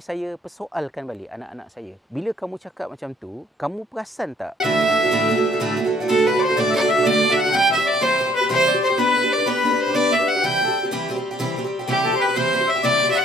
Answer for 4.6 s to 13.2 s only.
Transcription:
4.63 twelve-string acoustic guitar D2 A2 E3 A3 D4 F#4, fiddle E5, accordion E5
4.80 twelve-string acoustic guitar E3 A3 D4 F#4
4.88 twelve-string acoustic guitar E3 A3 D4 F#4
5.03 twelve-string acoustic guitar E3 A3 D4 F#4
5.11 twelve-string acoustic guitar D2 A2 E3 A3 D4 F#4
5.29 twelve-string acoustic guitar E3 A3 D4 F#4
5.36 twelve-string acoustic guitar E3 A3 D4 F#4
5.52 twelve-string acoustic guitar E3 A3 D4 F#4
5.60 twelve-string acoustic guitar D2 A2 E3 A3 D4 F#4
5.77 twelve-string acoustic guitar E3 A3 D4 F#4
5.85 twelve-string acoustic guitar E3 A3 D4 F#4
6.00 twelve-string acoustic guitar E3 A3 D4 F#4
6.08 twelve-string acoustic guitar D2 A2 D3 A3 D4 F#4, accordion A4, fiddle A4
6.25 twelve-string acoustic guitar D3 A3 D4 F#4, accordion B4, fiddle B4
6.33 twelve-string acoustic guitar D3 A3 D4 F#4
6.39 accordion C5, fiddle D5
6.44 fiddle C5
6.49 twelve-string acoustic guitar D3 A3 D4 F#4
6.56 twelve-string acoustic guitar D2 A2 D3 A3 D4 F#4, accordion D5, fiddle D5
6.70 twelve-string acoustic guitar D3, accordion D5 E5
6.75 twelve-string acoustic guitar A3 D4 F#4, fiddle D5
6.82 twelve-string acoustic guitar D3 A3 D4 F#4
6.88 accordion E5, fiddle E5
6.97 twelve-string acoustic guitar D3 A3 D4 F#4
7.04 twelve-string acoustic guitar D2 A2 D3 A3 D4 F#4, accordion D5, fiddle D5
7.22 twelve-string acoustic guitar D3 A3 D4 F#4
7.29 twelve-string acoustic guitar D3 A3 D4 F#4, accordion E5, fiddle E5
7.37 accordion F#5, fiddle F#5
7.45 twelve-string acoustic guitar D3 A3 D4 F#4
7.52 twelve-string acoustic guitar C3 E3 G3 C4 G4, accordion G5, fiddle G5
7.69 twelve-string acoustic guitar E3 G3 C4 G4, accordion E5, fiddle E5
7.77 twelve-string acoustic guitar G3 C4 G4
7.86 accordion D5, fiddle D5
7.93 twelve-string acoustic guitar G3 C4 G4
8.01 twelve-string acoustic guitar C3 E3 G3 C4 G4, accordion C5, fiddle C5
8.18 twelve-string acoustic guitar E3 G3 C4 G4, accordion C5
8.25 twelve-string acoustic guitar G3 C4 G4
8.33 accordion B4, fiddle B4
8.41 twelve-string acoustic guitar G3 C4 G4
8.49 twelve-string acoustic guitar C3 E3 G3 C4 G4, accordion C5, fiddle C5
8.66 twelve-string acoustic guitar E3 G3 C4 G4, accordion D5
8.74 twelve-string acoustic guitar G3 C4 G4
8.82 accordion C5, fiddle C5
8.90 twelve-string acoustic guitar G3 C4 G4
8.97 twelve-string acoustic guitar B3 D4 G4 B4, accordion B4, fiddle B4
9.14 twelve-string acoustic guitar B3 D4 G4 B4
9.22 twelve-string acoustic guitar D4 G4 B4
9.31 accordion D5, fiddle D5
9.38 twelve-string acoustic guitar D4 G4 B4
9.46 twelve-string acoustic guitar B3 D4 G4 B4, accordion B4, fiddle B4
9.63 twelve-string acoustic guitar B3 D4 G4 B4
9.71 twelve-string acoustic guitar D4 G4 B4
9.75 fiddle B4
9.80 fiddle C5
9.86 twelve-string acoustic guitar D4 G4 B4
9.94 twelve-string acoustic guitar B3 D4 G4 B4, accordion D5, fiddle D5
10.11 twelve-string acoustic guitar B3 D4 G4 B4, accordion E5, fiddle E5
10.19 twelve-string acoustic guitar D4 G4 B4
10.27 accordion F#5, fiddle F#5
10.35 twelve-string acoustic guitar D4 G4 B4
10.41 twelve-string acoustic guitar C3 E3 G3 C4 G4, accordion G5, fiddle G5
10.60 twelve-string acoustic guitar E3 G3 C4 G4, accordion A4
10.68 twelve-string acoustic guitar G3 C4 G4
10.83 twelve-string acoustic guitar G3 C4 G4
10.91 twelve-string acoustic guitar C3 E3 G3 C4 G4
11.08 twelve-string acoustic guitar E3 G3 C4 G4
11.16 twelve-string acoustic guitar G3 C4 G4
11.31 twelve-string acoustic guitar G3 C4 G4
11.39 twelve-string acoustic guitar C3 E3 G3 C4 G4
11.56 twelve-string acoustic guitar E3 G3 C4 G4
11.64 twelve-string acoustic guitar G3 C4 G4
11.79 twelve-string acoustic guitar G3 C4 G4
11.87 twelve-string acoustic guitar C3 E3 G3 C4 G4, accordion G4, fiddle G4
12.04 twelve-string acoustic guitar E3 G3 C4 G4, accordion A4
12.12 twelve-string acoustic guitar G3 C4 G4, accordion C5
12.19 accordion B4, fiddle B4
12.27 twelve-string acoustic guitar G3 C4 G4
12.35 twelve-string acoustic guitar C3 E3 G3 C4 G4, accordion C5, fiddle C5
12.53 twelve-string acoustic guitar E3 G3 C4 G4
12.60 twelve-string acoustic guitar G3 C4 G4
12.67 accordion E5, fiddle E5
12.75 twelve-string acoustic guitar G3 C4 G4
12.83 twelve-string acoustic guitar C3 E3 G3 C4 G4, accordion D5, fiddle D5
13.00 twelve-string acoustic guitar E3 G3 C4 G4
13.09 twelve-string acoustic guitar G3 C4 G4, fiddle E5
13.15 accordion F#5, fiddle F#5

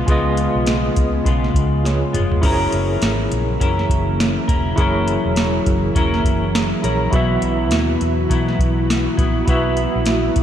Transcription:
Already playing: ambient pad C#3 F3 G#3 B3 F4
0.06 fingered electric bass C#2, clean electric guitar C#3 G#3 B3, tine electric piano F4 G#4 B4, kick, closed hi-hat
0.10 clean electric guitar F4, tine electric piano D#5
0.37 closed hi-hat
0.55 fingered electric bass B1
0.67 snare, closed hi-hat
0.96 fingered electric bass C#2, kick, closed hi-hat
1.25 fingered electric bass B1, clean electric guitar C#3 G#3 B3 F4, kick, closed hi-hat
1.44 snare
1.54 fingered electric bass C#2, kick, closed hi-hat
1.84 tine electric piano F4 G#4 B4 C#5, snare, closed hi-hat
2.13 fingered electric bass F1, clean electric guitar G#3 B3 F4, closed hi-hat, mid tom
2.32 floor tom
2.41 fingered electric bass F#1, ambient pad C#3 E3 F#3 A#3 E4, clean electric guitar F#3 C#4 E4, tine electric piano E4 G#4 A#4, kick, crash
2.46 clean electric guitar A#4, tine electric piano C5
2.52 tine electric piano C#5
2.72 fingered electric bass F#1, closed hi-hat
3.02 fingered electric bass G#1, snare, closed hi-hat
3.31 fingered electric bass A#1, closed hi-hat
3.60 fingered electric bass F#2, clean electric guitar F#3 C#4 E4 A#4, kick, closed hi-hat
3.79 snare
3.89 fingered electric bass F#1, kick, closed hi-hat
4.20 snare, closed hi-hat
4.48 fingered electric bass E1, clean electric guitar C#4 E4 A#4, kick, closed hi-hat
4.76 fingered electric bass F#1, clean electric guitar F#3 C#4 E4, tine electric piano E4 G#4 A#4, kick, closed hi-hat
4.80 clean electric guitar A#4, tine electric piano C#5
5.08 closed hi-hat
5.25 fingered electric bass E1
5.36 snare, closed hi-hat
5.66 fingered electric bass F#1, kick, closed hi-hat
5.95 fingered electric bass E1, clean electric guitar F#3 C#4 E4 A#4, kick, closed hi-hat
6.14 snare
6.24 fingered electric bass F#1, kick, closed hi-hat
6.55 snare, closed hi-hat
6.82 fingered electric bass A#1, clean electric guitar C#4 E4 A#4, tine electric piano E4 G#4 A#4 C#5, closed hi-hat
7.10 fingered electric bass B1, clean electric guitar B2 F#3, ambient pad B3 F#4, tine electric piano E4 F#4 B4, kick, closed hi-hat
7.15 clean electric guitar B3 E4, tine electric piano E5
7.42 fingered electric bass B1, closed hi-hat
7.71 fingered electric bass D#2, snare, closed hi-hat
8.01 fingered electric bass E2, closed hi-hat
8.29 clean electric guitar B2 F#3 B3 E4, fingered electric bass B2, kick, closed hi-hat
8.48 snare
8.59 fingered electric bass B1, kick, closed hi-hat
8.90 snare, closed hi-hat
9.17 fingered electric bass A#1, clean electric guitar F#3 B3 E4, kick, closed hi-hat
9.46 fingered electric bass B1, clean electric guitar F#3 B3, tine electric piano E4 F#4 B4, kick, closed hi-hat
9.50 clean electric guitar E4, tine electric piano E5
9.77 closed hi-hat
9.95 fingered electric bass A#1
10.06 snare, closed hi-hat
10.36 fingered electric bass B1, kick, closed hi-hat

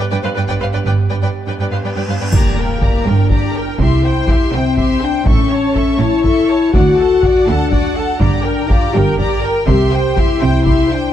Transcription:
Already playing: french horn section B3 G4
0.11 cello section G2, viola section B4, violin section D5 G5
0.23 cello section G2, viola section B4, violin section C5 F5
0.36 cello section G2, viola section B4, violin section D5 G5
0.48 cello section G2, viola section B4, violin section D5 G5, taiko
0.60 cello section G2, viola section B4, violin section C5 F5
0.72 cello section G2, viola section B4, violin section D5 G5
0.85 double bass section G1, cello section G2, viola section B4, violin section D5 G5, cymbal swell
1.10 cello section G2, viola section B4, violin section D5 G5
1.22 cello section G2, viola section B4, violin section D5 G5
1.46 cello section G2, viola section B4, violin section D5 G5
1.59 cello section G2, viola section B4, violin section D5 G5
1.71 cello section G2, viola section B4, violin section C5 F5
1.83 cello section G2, viola section B4, violin section D5 G5
1.96 cello section G2, viola section B4, violin section D5 G5
2.08 cello section G2, french horn section B3, viola section B4, violin section C5 F5
2.20 cello section G2, viola section B4, violin section D5 G5
2.32 double bass section G1, cello section G2, french horn section A#3, viola section G4, violin section D5 A#5, taiko, impact, triangle
2.58 violin section A#4 G5, viola section A#4
2.81 viola section G4, violin section D5 A#5, taiko
3.06 double bass section G1, cello section G2, french horn section D4, viola section A#4, violin section A#4 G5
3.30 viola section G4, violin section D5 A#5, taiko
3.55 viola section A#4, violin section A#4 G5
3.78 double bass section C2, cello section C3, french horn section E4, viola section G4, violin section E5 C6, taiko
4.04 viola section C5, violin section G5
4.28 viola section G4, violin section E5 C6, taiko
4.53 double bass section C2, cello section C3, french horn section C4, viola section C5, violin section G5
4.77 viola section G4, violin section E5 C6, taiko
5.01 french horn section D4, viola section C5, violin section G5
5.26 double bass section A1, cello section A2, french horn section C#4, viola section A4, violin section E5 C#6, taiko
5.50 viola section C#5, violin section C#5 A5
5.74 viola section A4, violin section E5 C#6, taiko
5.99 double bass section A1, cello section A2, french horn section E4, viola section C#5, violin section C#5 A5
6.23 viola section A4, violin section E5 C#6, taiko
6.48 viola section C#5, violin section C#5 A5
6.72 cello section D2, double bass section D2, viola section F#4, french horn section F#4, violin section D5 F#5, taiko
6.98 viola section A4, violin section F#5 A5
7.22 viola section F#4, violin section D5 F#5, taiko
7.47 cello section D2, double bass section D2, french horn section D4, viola section A4, violin section F#5 A5
7.72 viola section F#4, violin section D5 F#5, taiko
7.96 viola section A4, violin section F#5 A5
8.20 double bass section G1, cello section G2, french horn section D4, viola section G4, violin section D5 A#5, taiko
8.44 viola section A#4, violin section A#4 G5
8.68 french horn section F4, viola section G4, violin section D5 A#5, taiko
8.93 double bass section G1, cello section G2, french horn section G4, viola section A#4, violin section A#4 G5
9.18 viola section G4, violin section D5 A#5, taiko
9.42 viola section A#4, french horn section A#4, violin section A#4 G5
9.67 double bass section C2, cello section C3, viola section G4, french horn section G4, violin section E5 C6, taiko
9.92 viola section C5, violin section G5
10.17 french horn section E4, viola section G4, violin section E5 C6, taiko
10.40 double bass section C2, cello section C3, french horn section E4, viola section C5, violin section G5
10.65 viola section G4, violin section E5 C6, taiko
10.89 french horn section D4, viola section C5, violin section G5

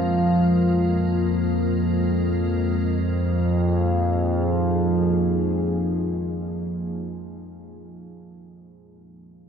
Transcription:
Already playing: synth drone F2 F3, ambient pad F3 G#3 A#3 F4 G#4 A#4
2.78 synth drone F2 F3, ambient pad F3
2.93 ambient pad A#3
3.08 ambient pad D#4
3.23 ambient pad G#4

